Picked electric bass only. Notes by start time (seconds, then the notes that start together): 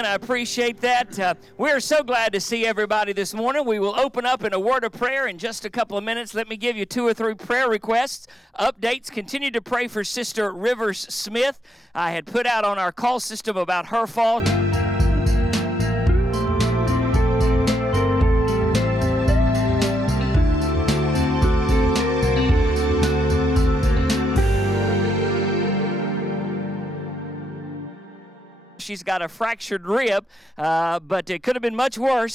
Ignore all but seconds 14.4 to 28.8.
14.46 G1
15.00 G1
15.79 A1
16.06 A#1
16.59 A#1
17.14 A#1
17.94 G1
18.20 A1
18.74 A1
19.28 A1
20.08 C2
20.35 D2
20.88 D2
21.42 D2
22.23 C2
22.49 D2
23.02 D2
23.56 D2
24.36 G1